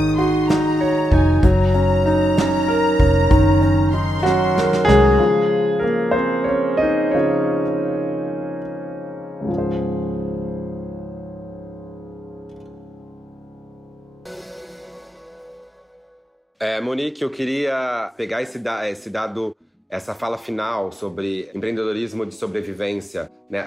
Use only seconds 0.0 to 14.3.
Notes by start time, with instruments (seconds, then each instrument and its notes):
Already playing: fingered electric bass G#1, grand piano D#3 D#4 F#4 C#5, violin section D#6
0.18 grand piano F#4, violin section C6, closed hi-hat
0.49 grand piano D#4, violin section A#5, snare, closed hi-hat
0.81 grand piano C#5, closed hi-hat
1.11 fingered electric bass F1, grand piano D#4, violin section G#5, kick, closed hi-hat
1.43 fingered electric bass F#1, grand piano F#3, violin section A#5, kick, closed hi-hat
1.74 grand piano C#4, closed hi-hat
2.06 grand piano D#4, closed hi-hat
2.37 grand piano C#4, snare, closed hi-hat
2.68 grand piano A#4, closed hi-hat
2.99 fingered electric bass F1, grand piano C#4, kick, closed hi-hat
3.30 fingered electric bass F#1, grand piano D#3, kick, closed hi-hat
3.62 grand piano C#4, closed hi-hat
3.93 grand piano D#4, violin section C6, closed hi-hat
4.23 grand piano F#3 C#4 F#4, snare
4.56 grand piano A#4, snare
4.73 snare
4.85 fingered electric bass C2, grand piano G#3 C#4 G#4, violin section A#5
4.89 snare
5.18 grand piano C#3 F3
5.80 grand piano A#3 A#4
6.11 grand piano C5
6.16 grand piano C4
6.44 grand piano C#5
6.48 grand piano C#4
6.77 grand piano D#5
6.82 grand piano D#4
7.11 grand piano C#3 F3 C5 C#5
7.15 grand piano C#4
9.41 grand piano C#2 G#2
9.48 grand piano F3 C#4
9.55 grand piano G#4 C5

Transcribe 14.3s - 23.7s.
É, Monique, eu queria pegar esse, esse dado essa fala final sobre empreendedorismo de sobrevivência, né?